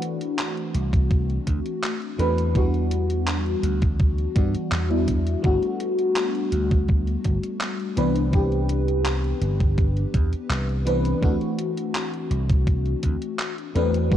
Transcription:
Already playing: fm electric piano E3 A3 C4 D4 F#4
0.02 closed hi-hat
0.21 closed hi-hat
0.39 clap, closed hi-hat
0.57 closed hi-hat
0.74 slap bass C2, closed hi-hat
0.93 kick, closed hi-hat
1.11 kick, closed hi-hat
1.29 closed hi-hat
1.47 slap bass D2, kick, closed hi-hat
1.65 closed hi-hat
1.83 clap, closed hi-hat
2.02 closed hi-hat
2.18 slap bass E2, fm electric piano E3 A3 C4 D4 B4, closed hi-hat
2.38 closed hi-hat
2.54 fm electric piano E3 G3 B3 D4 F#4, kick, closed hi-hat
2.74 closed hi-hat
2.91 closed hi-hat
3.10 closed hi-hat
3.27 clap, closed hi-hat
3.46 closed hi-hat
3.63 slap bass D2, closed hi-hat
3.82 kick, closed hi-hat
3.99 kick, closed hi-hat
4.18 closed hi-hat
4.35 slap bass G2, fm electric piano E3 G3 B3 D4 F#4, kick, closed hi-hat
4.54 muted slap bass stroke, closed hi-hat
4.72 slap bass E2, clap, closed hi-hat
4.89 fm electric piano E3 G3 B3 D4 E4, closed hi-hat
5.08 kick, closed hi-hat
5.27 closed hi-hat
5.42 slap bass G1, fm electric piano G3 A3 B3 D4 F#4, kick, closed hi-hat
5.63 closed hi-hat
5.80 closed hi-hat
5.99 closed hi-hat
6.16 clap, closed hi-hat
6.35 closed hi-hat
6.52 slap bass D2, closed hi-hat
6.71 kick, closed hi-hat
6.88 kick, closed hi-hat
7.07 closed hi-hat
7.24 slap bass G1, kick, closed hi-hat
7.43 closed hi-hat
7.61 clap, closed hi-hat
7.80 closed hi-hat
7.96 slap bass C2, fm electric piano E3 B3 C4 D4 B4, closed hi-hat
8.15 closed hi-hat
8.32 fm electric piano E3 B3 C4 D4 G4, kick, closed hi-hat
8.52 closed hi-hat
8.69 closed hi-hat
8.88 closed hi-hat
9.06 clap, closed hi-hat
9.24 closed hi-hat
9.41 slap bass G1, closed hi-hat
9.60 kick, closed hi-hat
9.78 kick, closed hi-hat
9.97 closed hi-hat
10.14 slap bass E2, kick, closed hi-hat
10.32 muted slap bass stroke, closed hi-hat
10.50 slap bass C2, clap, closed hi-hat
10.69 closed hi-hat
10.86 fm electric piano E3 B3 C4 D4 B4, closed hi-hat
11.05 closed hi-hat
11.21 slap bass D2, fm electric piano E3 A3 C4 D4 F#4, kick, closed hi-hat
11.41 closed hi-hat
11.59 closed hi-hat
11.77 closed hi-hat
11.95 clap, closed hi-hat
12.13 closed hi-hat
12.31 slap bass C2, closed hi-hat
12.49 kick, closed hi-hat
12.67 kick, closed hi-hat
12.86 closed hi-hat
13.03 slap bass D2, kick, closed hi-hat
13.22 closed hi-hat
13.39 clap, closed hi-hat
13.58 closed hi-hat
13.75 slap bass E2, fm electric piano E3 A3 C4 D4 B4, closed hi-hat
13.94 closed hi-hat
14.10 fm electric piano E3 G3 B3 D4 F#4, kick, closed hi-hat

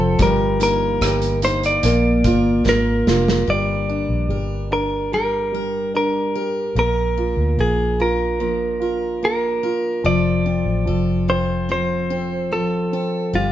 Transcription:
Already playing: fingered electric bass F1, grand piano F3 C4, steel-string acoustic guitar F3 C4 F4 A4, clean electric guitar A4
0.19 fingered electric bass G1, steel-string acoustic guitar G2, grand piano G3, clean electric guitar A#4, kick, closed hi-hat
0.60 steel-string acoustic guitar A#3, grand piano D#4, clean electric guitar A#4, closed hi-hat
1.01 fingered electric bass G1, steel-string acoustic guitar D#4, grand piano G4, cross-stick, closed hi-hat
1.22 closed hi-hat
1.42 steel-string acoustic guitar A#3, grand piano D#4, clean electric guitar C5, closed hi-hat
1.63 clean electric guitar D5, closed hi-hat
1.83 fingered electric bass A#1, steel-string acoustic guitar A#2, grand piano A#3, closed hi-hat
2.24 fingered electric bass G1, grand piano F4, steel-string acoustic guitar A#4, kick, closed hi-hat
2.65 fingered electric bass G#1, grand piano A#3, steel-string acoustic guitar A#3, clean electric guitar A#4, snare
3.07 fingered electric bass F1, steel-string acoustic guitar D4, grand piano F4, snare
3.28 snare
3.47 fingered electric bass G1, steel-string acoustic guitar G2 A#4, grand piano G3, clean electric guitar D5
3.89 grand piano D4, steel-string acoustic guitar D4
4.09 fingered electric bass A#1
4.29 fingered electric bass G1, grand piano G4, steel-string acoustic guitar A#4
4.71 grand piano D4, steel-string acoustic guitar D4, clean electric guitar A#4
5.12 steel-string acoustic guitar G3, grand piano G4, clean electric guitar A#4
5.52 grand piano G3, steel-string acoustic guitar A#4
5.94 grand piano D4, steel-string acoustic guitar D4, clean electric guitar A#4
6.35 grand piano G4, steel-string acoustic guitar A#4
6.75 fingered electric bass A#1, steel-string acoustic guitar A#2 A#4, grand piano A#3, clean electric guitar A#4
7.17 steel-string acoustic guitar D4, grand piano F4
7.37 fingered electric bass D2
7.58 fingered electric bass A#1, grand piano A#3, clean electric guitar G#4, steel-string acoustic guitar A#4
8.00 steel-string acoustic guitar D4, grand piano F4, clean electric guitar A#4
8.40 steel-string acoustic guitar F3, grand piano A#3
8.80 grand piano F4, steel-string acoustic guitar A#4
9.22 grand piano A#3, steel-string acoustic guitar D4, clean electric guitar A#4
9.63 grand piano F4, steel-string acoustic guitar A#4
10.04 fingered electric bass F1, grand piano F3, steel-string acoustic guitar F3 A4, clean electric guitar D5
10.46 grand piano C4, steel-string acoustic guitar F4
10.66 fingered electric bass A1
10.86 fingered electric bass F1, grand piano F3, steel-string acoustic guitar A4
11.28 grand piano C4, steel-string acoustic guitar F4, clean electric guitar C5
11.69 grand piano F3, steel-string acoustic guitar C4, clean electric guitar C5
12.10 grand piano C4, steel-string acoustic guitar A4
12.52 grand piano F3, steel-string acoustic guitar F4, clean electric guitar A4
12.92 grand piano C4, steel-string acoustic guitar A4
13.33 fingered electric bass G1, steel-string acoustic guitar G2 G4, grand piano G3, clean electric guitar F4

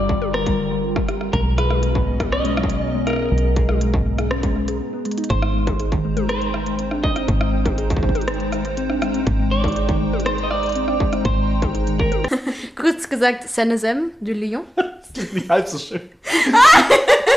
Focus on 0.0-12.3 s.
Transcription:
Already playing: fm bass G1, analog synth pad D3 G3 F4 G5 A#5, clean electric guitar D5
0.09 synth pluck G3, kick
0.22 synth pluck G4, high tom
0.34 synth pluck D4, clean electric guitar A#4, cross-stick
0.46 synth pluck G3, kick, closed hi-hat
0.59 synth pluck G3
0.71 synth pluck G3
0.84 synth pluck C4
0.96 synth pluck G3, kick, cross-stick
1.08 synth pluck G4, cross-stick, closed hi-hat
1.21 synth pluck G4, cross-stick
1.33 fm bass B1, analog synth pad B2, synth pluck G#3, clean electric guitar A#4, kick, closed hi-hat
1.46 synth pluck G#3, analog synth pad B3 C#4
1.58 synth pluck G#4, clean electric guitar B4, cross-stick, closed hi-hat
1.66 analog synth pad D#5
1.70 synth pluck G#3, cross-stick, high tom
1.83 synth pluck G#3, closed hi-hat
1.95 synth pluck G#2, kick
2.08 synth pluck G#3
2.20 synth pluck G#4, kick, cross-stick, closed hi-hat, high tom
2.32 synth pluck C#4, clean electric guitar D#5, cross-stick
2.45 synth pluck G#3, closed hi-hat
2.57 synth pluck F#3, cross-stick
2.63 kick
2.70 synth pluck G#3, closed hi-hat
2.82 synth pluck B3, clean electric guitar C#5
2.94 synth pluck G#3
3.07 synth pluck G#4, clean electric guitar A#4, cross-stick, closed hi-hat
3.10 cross-stick
3.16 synth pluck G#4, cross-stick
3.19 cross-stick
3.22 cross-stick
3.25 cross-stick
3.29 fm bass B1, synth pluck G#3, cross-stick
3.38 closed hi-hat
3.44 synth pluck G#3
3.56 synth pluck G#4, kick, closed hi-hat
3.69 synth pluck G#3, cross-stick, high tom
3.81 synth pluck G#3, closed hi-hat
3.94 synth pluck G#2, kick
4.06 synth pluck G#3
4.18 synth pluck G#4, cross-stick, closed hi-hat
4.31 synth pluck C#4, cross-stick
4.43 synth pluck G#3, kick, closed hi-hat
4.56 synth pluck G#3
4.68 synth pluck G#4, closed hi-hat
4.80 synth pluck B3
4.93 synth pluck B3
5.05 synth pluck G#3, closed hi-hat
5.11 closed hi-hat
5.18 synth pluck D#4, closed hi-hat
5.24 closed hi-hat
5.30 fm bass G#1, analog synth pad G#3, clean electric guitar C5, kick, closed hi-hat
5.42 synth pluck G#3, cross-stick
5.51 analog synth pad D#4
5.55 synth pluck G#3
5.67 synth pluck D#4, kick, closed hi-hat, high tom
5.80 synth pluck G#4, analog synth pad C5 A#5, closed hi-hat
5.92 synth pluck D#3, kick, closed hi-hat
6.04 synth pluck G#3
6.12 analog synth pad G5
6.17 synth pluck G#3, closed hi-hat, high tom
6.29 synth pluck G#4, clean electric guitar C5, cross-stick, closed hi-hat
6.42 synth pluck G#3, closed hi-hat
6.54 synth pluck G#3, cross-stick
6.66 synth pluck G#3, closed hi-hat
6.79 synth pluck C4, closed hi-hat
6.91 synth pluck D4, cross-stick
7.04 synth pluck G#3, clean electric guitar D#5, kick
7.16 synth pluck C4, cross-stick, closed hi-hat
7.28 fm bass G#1, synth pluck G#3, kick, closed hi-hat
7.41 synth pluck G#3, cross-stick
7.53 synth pluck G#3
7.66 synth pluck D#4, kick, closed hi-hat, high tom
7.78 synth pluck G#4, closed hi-hat
7.90 synth pluck D#3, kick, closed hi-hat, shaker
7.97 kick
8.03 synth pluck G#3, kick
8.09 kick
8.15 synth pluck G#3, closed hi-hat, high tom
8.21 closed hi-hat
8.28 synth pluck G#4, cross-stick, closed hi-hat
8.34 closed hi-hat
8.40 synth pluck G#3, closed hi-hat
8.52 synth pluck G#3, cross-stick, shaker
8.65 synth pluck G#3, closed hi-hat
8.77 synth pluck C4, closed hi-hat
8.90 synth pluck D4, cross-stick
9.02 synth pluck G#3, cross-stick, shaker
9.14 synth pluck C4, closed hi-hat
9.27 fm bass G#1, synth pluck G#3, kick, closed hi-hat
9.39 synth pluck G#3
9.51 synth pluck G#3, clean electric guitar D5
9.64 synth pluck D#4, kick, closed hi-hat, high tom
9.68 closed hi-hat
9.72 closed hi-hat
9.76 synth pluck G#4, closed hi-hat
9.89 synth pluck D#3, kick, closed hi-hat
10.01 synth pluck G#3
10.13 synth pluck G#3, high tom
10.20 closed hi-hat
10.26 synth pluck G#4, clean electric guitar C5, cross-stick, closed hi-hat
10.38 synth pluck G#3, closed hi-hat
10.44 clean electric guitar D#5
10.51 synth pluck G#3, clean electric guitar D5, cross-stick
10.63 synth pluck G#3, closed hi-hat
10.66 closed hi-hat
10.69 closed hi-hat
10.72 closed hi-hat
10.75 synth pluck C4, closed hi-hat
10.88 synth pluck D4, cross-stick
11.00 synth pluck G#3, kick
11.13 synth pluck C4, cross-stick, closed hi-hat
11.25 fm bass G#1, clean electric guitar C5, kick, closed hi-hat
11.37 synth pluck G#3
11.50 synth pluck G#3
11.62 synth pluck D#4, kick, closed hi-hat, high tom
11.75 synth pluck G#4, closed hi-hat
11.87 synth pluck D#3, closed hi-hat, shaker
11.99 synth pluck G#3, clean electric guitar A#4, kick
12.12 synth pluck G#3, closed hi-hat, high tom
12.24 synth pluck G#4, clean electric guitar G#4, cross-stick, closed hi-hat

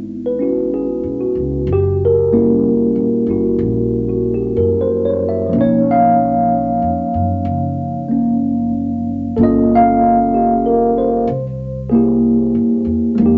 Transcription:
Already playing: upright bass G#1, tine electric piano G#3 B3 D#4 E4
0.26 tine electric piano B4
0.39 tine electric piano C#4 E4 F#4
0.74 tine electric piano G#4
1.03 upright bass B1
1.21 tine electric piano F#4
1.35 upright bass C#2
1.67 upright bass F#1
1.73 tine electric piano G4
2.05 tine electric piano A#4
2.33 tine electric piano G3 A#3 C#4 E4
2.95 upright bass A#1
3.27 upright bass G1, tine electric piano E4
3.31 tine electric piano F#4
3.59 upright bass A#1
4.09 tine electric piano F#4
4.34 tine electric piano G4
4.57 upright bass F#2, tine electric piano A#4
4.81 tine electric piano C5
5.05 tine electric piano C#5
5.29 tine electric piano E5
5.48 tine electric piano F3 A#3
5.53 upright bass B1, tine electric piano C#4
5.59 tine electric piano D#4 C#5
5.91 tine electric piano F5
6.82 upright bass F2
7.14 upright bass F#2
7.45 upright bass F#1
8.09 tine electric piano A#3 C#4
9.37 upright bass G1, tine electric piano A#3 C#4 A4
9.41 tine electric piano F4 D#5
9.75 tine electric piano F5
10.34 tine electric piano G4
10.66 tine electric piano A#4
10.98 tine electric piano C5
11.27 upright bass C2
11.90 tine electric piano A#3 E4 G#4
11.95 tine electric piano G4
12.55 upright bass G2
12.85 upright bass E2
13.15 upright bass F2, tine electric piano G#3 A#3
13.22 tine electric piano D#4 G4

